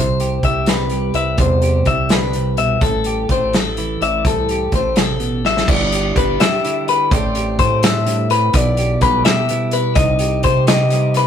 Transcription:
Already playing: C2 C3 G3 E4 G4 C5
0.20 G4, closed hi-hat
0.43 C2 G3 E5, kick, closed hi-hat
0.66 B4, snare, closed hi-hat
0.90 G3, closed hi-hat
1.14 C2 B4 E5, closed hi-hat
1.38 E2 C3 C5, kick, closed hi-hat
1.62 G4, closed hi-hat
1.85 C2 G3 E5, kick, closed hi-hat
2.09 D3 B4, snare, closed hi-hat
2.33 C3, closed hi-hat
2.57 B2 E5, closed hi-hat
2.81 A1 A2 A4, kick, closed hi-hat
3.04 G4, closed hi-hat
3.29 A1 A3 C5, kick, closed hi-hat
3.53 A4, snare, closed hi-hat
3.77 E3, closed hi-hat
4.01 A1 D5 E5, closed hi-hat
4.24 C2 A2 A4, kick, closed hi-hat
4.49 G4, closed hi-hat
4.72 A1 A3 C5, kick, closed hi-hat
4.96 C3 A4, snare, closed hi-hat
5.20 B2, closed hi-hat
5.45 A2 E5, snare
5.57 snare
5.68 G1 G2 E4 D5, kick, crash
5.92 G4, closed hi-hat
6.15 G1 G3 B4, kick, closed hi-hat
6.40 G4 E5, snare, closed hi-hat
6.64 D3 E4, closed hi-hat
6.88 B4, closed hi-hat
7.11 A1 A2 A3 C4 G4 C5 D5, kick, closed hi-hat
7.35 G4, closed hi-hat
7.59 A2 A3 C5, kick, closed hi-hat
7.83 E5, snare, closed hi-hat
8.06 G2, closed hi-hat
8.30 A2 B4, closed hi-hat
8.54 B1 B2 E4 D5, kick, closed hi-hat
8.77 G4, closed hi-hat
9.01 B1 G3 A4 B4, kick, closed hi-hat
9.25 G4 E5, snare, closed hi-hat
9.49 B2 E4, closed hi-hat
9.71 B4, closed hi-hat
9.95 C2 C3 D#4 D#5, kick, closed hi-hat
10.19 G4, closed hi-hat
10.43 C3 G3 C5, kick, closed hi-hat
10.67 G4 D#5, snare, closed hi-hat
10.90 G3 D#4, closed hi-hat
11.14 B4, closed hi-hat

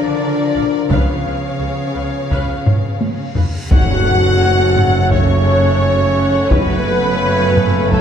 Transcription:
Already playing: D3 F3 A#3 D4 F4 A#4 D5
0.55 A#1 D5 F5
0.90 C#2 C#3 B3 C#4 G#4 B4 C#5 F5, taiko, reverse cymbal
1.25 C#2 B4 F5
1.60 C#2 G#4 C#5
1.95 C#2 B4 F5
2.31 C#2 B4 F5, taiko
2.66 taiko low-mid
3.01 taiko high
3.36 C#2 B4 F5, taiko low
3.69 F#1 F#2 C#3 A3 C#4 F#4 A4 C#5 F#5, taiko, tam-tam, impact
4.07 A4 F#5
4.42 F#4 C#5
4.76 A4 F#5, taiko low-mid
5.11 C#4 F#4 C#5, taiko
5.46 A4 F#5
5.81 F#4 C#5
6.17 A4 F#5
6.51 F#1 F#2 C#3 A3 B3 C#4 F#4 A4 B4 C#5, taiko
6.87 A4 F#5
7.21 F#4 C#5
7.57 A4 F#5, taiko low-mid
7.92 A3 F#4 A4 C#5, taiko

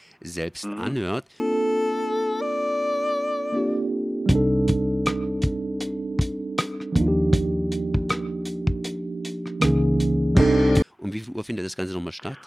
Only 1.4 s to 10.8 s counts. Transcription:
Already playing: A#3 C4 D4 F4 A4
2.41 D5
3.52 A#3 C4 D4 F4
3.57 G4
4.26 G3 C4, kick, closed hi-hat
4.30 C2 D4 D#4
4.35 A4
4.68 kick, closed hi-hat
5.06 cross-stick, closed hi-hat
5.42 kick, closed hi-hat
5.80 closed hi-hat
6.19 kick, closed hi-hat
6.58 cross-stick, closed hi-hat
6.80 cross-stick
6.92 F3 A#3, kick, closed hi-hat
6.97 D#2 D4 D#4
7.01 F4
7.08 G4
7.33 kick, closed hi-hat
7.72 closed hi-hat
7.94 kick
8.09 cross-stick, closed hi-hat
8.45 closed hi-hat
8.67 kick
8.84 closed hi-hat
9.25 closed hi-hat
9.46 cross-stick
9.60 C#2 D#3 A#3 C#4 D#4, cross-stick, closed hi-hat
9.65 E3 G#4
10.00 closed hi-hat
10.35 C2 C3 G3 C4 D4 D#4 D5, kick, crash
10.40 A4
10.75 kick, closed hi-hat

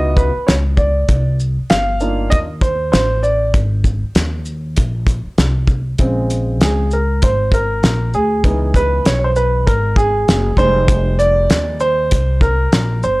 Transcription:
Already playing: C#2 B3 D#4 E4 F#4 D#5
0.16 B4, kick, shaker
0.36 muted upright bass stroke
0.47 C#2 C#5, snare, closed hi-hat
0.77 D5, kick, shaker
1.09 C2, kick, closed hi-hat
1.40 shaker
1.59 muted upright bass stroke
1.70 G1 F5, snare, closed hi-hat
2.00 A#3 D4 D#4 F4, shaker
2.30 D#2 D#5, kick, closed hi-hat
2.61 C5, kick, closed hi-hat, shaker
2.92 A1 C5, snare, closed hi-hat
3.23 D5, shaker
3.54 G#1, kick, closed hi-hat
3.84 kick, shaker
4.03 muted upright bass stroke
4.15 D#2, snare, closed hi-hat
4.45 shaker
4.77 A#1, kick, closed hi-hat
5.07 kick, closed hi-hat, shaker
5.26 muted upright bass stroke
5.38 C2, snare, closed hi-hat
5.67 kick, shaker
5.98 A#1 C#3 G#3 C4, kick, closed hi-hat
6.30 closed hi-hat, shaker
6.61 C#2 G#4, snare, closed hi-hat
6.91 A#4, shaker
7.22 G#1 C5, kick, closed hi-hat
7.52 A#4, kick, closed hi-hat, shaker
7.83 A#1, snare, closed hi-hat
8.14 D2 G#4, shaker
8.44 C#2 E3 B3 D#4, kick, closed hi-hat
8.74 B4, kick, closed hi-hat, shaker
9.05 B1 C#5, snare, closed hi-hat
9.19 C#5
9.24 C5
9.36 B4, shaker
9.67 G#1 A#4, kick, closed hi-hat
9.96 G#4, kick, shaker
10.28 F#1, snare, closed hi-hat
10.57 F1 G3 G#3 D#4 C5, kick, shaker
10.88 kick, closed hi-hat
11.19 D5, closed hi-hat, shaker
11.50 D#2, snare, closed hi-hat
11.80 C5, shaker
12.11 C2, kick, closed hi-hat
12.41 A#4, kick, shaker
12.72 A#1, snare, closed hi-hat
13.03 G1 C5, shaker

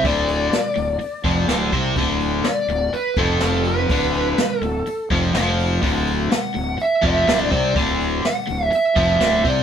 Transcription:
0.04 D1 D2 D3 D5, kick, open hi-hat
0.28 open hi-hat
0.51 muted overdriven electric guitar stroke, muted fingered electric bass stroke, snare, open hi-hat
0.76 D1 D2, open hi-hat
0.99 muted overdriven electric guitar stroke, muted fingered electric bass stroke, open hi-hat
1.24 F1 F2 F3, kick, open hi-hat
1.48 D1 D2 D3, snare, open hi-hat
1.72 C2 C3 C4, kick, open hi-hat
1.96 D1 D2 D3, kick, open hi-hat
2.20 open hi-hat
2.44 D5, muted fingered electric bass stroke, muted overdriven electric guitar stroke, snare, open hi-hat
2.68 D1 D2, open hi-hat
2.93 B4, muted fingered electric bass stroke, muted overdriven electric guitar stroke, open hi-hat
3.16 F1 F2 F3 A4, kick, open hi-hat
3.40 F1 F2 F3 A4, snare, open hi-hat
3.64 B4, open hi-hat
3.89 D1 D2 D3, kick, open hi-hat
4.14 open hi-hat
4.38 muted fingered electric bass stroke, muted overdriven electric guitar stroke, snare, open hi-hat
4.62 D1 D2 A4, open hi-hat
4.86 muted fingered electric bass stroke, muted overdriven electric guitar stroke, open hi-hat
5.10 F1 F2 F3, kick, open hi-hat
5.34 F1 F2 F3, snare, open hi-hat
5.59 open hi-hat
5.82 D1 D2 D3, kick, open hi-hat
6.07 open hi-hat
6.31 F#5, muted overdriven electric guitar stroke, muted fingered electric bass stroke, snare, open hi-hat
6.54 D1 D2, open hi-hat
6.78 E5, muted overdriven electric guitar stroke, muted fingered electric bass stroke, open hi-hat
7.02 F1 F2 F3 E5, kick, open hi-hat
7.27 D1 D2 D3, snare, open hi-hat
7.50 C2 C3 C4 D5, kick, open hi-hat
7.75 D1 D2 D3, kick, open hi-hat
8.00 open hi-hat
8.23 F#5, muted overdriven electric guitar stroke, muted fingered electric bass stroke, snare, open hi-hat
8.47 D1 D2, open hi-hat
8.72 E5, muted overdriven electric guitar stroke, muted fingered electric bass stroke, open hi-hat
8.96 F1 F2 F3 E5, kick, open hi-hat
9.20 D1 D2 D3, snare, open hi-hat
9.45 C2 C3 C4 D5, kick, open hi-hat

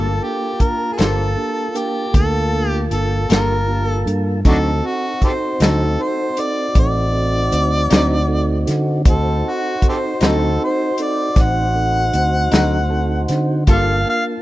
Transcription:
Already playing: G1 A#3 D4 F4 A4 A5
0.23 A#3 D4 F4 G4 A4
0.60 A#3 D4 F4 A#4, kick, closed hi-hat
0.93 G#4
0.98 G1 G3 A#3 D4 F4 A4 C5, snare, closed hi-hat
1.37 A#3 D4 F4 G4
1.75 A#3 D4 F4 G4 A#4, closed hi-hat
2.13 D2 A#3 D4 F4 A4, kick, closed hi-hat
2.53 A#3 D4 F4 A4
2.69 G4
2.91 G1 A#3 D4 F4 A4, closed hi-hat
3.29 G1 G3 A#3 D4 F4 A4 A#4, snare, closed hi-hat
3.68 A#3 D4 F4 G4
3.87 A4
4.06 G2 A#3 D4 F4 A4, closed hi-hat
4.44 D2 D3 F#3 C4 D4 D#4 F#4 A4, kick, closed hi-hat
4.83 C4 D#4 F#4 A4
5.22 C4 D#4 F#4 G4 A4 C5, kick, closed hi-hat
5.60 D2 D3 F#3 C4 D#4 F#4 A4 C5, snare, closed hi-hat
6.00 C4 D#4 F#4 A4 C5
6.37 C4 D#4 F#4 A4 D5, closed hi-hat
6.75 A1 C4 D#4 F#4 A4, kick, closed hi-hat
6.79 D5
7.13 C4 D#4 F#4 A4
7.52 D2 C4 D#4 F#4 C5, closed hi-hat
7.90 D2 D3 F#3 C4 D#4 F#4 C5, snare, closed hi-hat
8.28 C4 D#4 F#4 A4
8.66 D3 C4 D#4 F#4 A4, snare, closed hi-hat
9.05 D2 C4 D#4 F#4 C5, kick, closed hi-hat
9.10 A4
9.45 C4 D#4 F#4 A4
9.50 F#4
9.82 C4 D#4 F#4 A4, kick, closed hi-hat
9.89 G4 A4 C5
10.21 D2 D3 F#3 C4 D#4 F#4 A4, snare, closed hi-hat
10.27 A4
10.60 C4 D#4 F#4 A4 C5
10.98 C4 D#4 F#4 A4, closed hi-hat
11.02 D5
11.36 A1 C4 D#4 F#4 C5, kick, snare, closed hi-hat
11.41 F#5
11.75 C4 D#4 F#4 A4
12.13 D2 C4 D#4 F#4 C5, closed hi-hat
12.51 D2 D3 F#3 C4 D#4 F#4 A4, snare, closed hi-hat
12.90 C4 D#4 F#4 A4 A5
13.28 D3 C4 D#4 F#4 C5 F#5, snare, closed hi-hat
13.67 G1 G3 A#3 D4 F4 A4 A5, kick, closed hi-hat
13.72 F5
14.06 A#3 D4 F4 A#4 F5

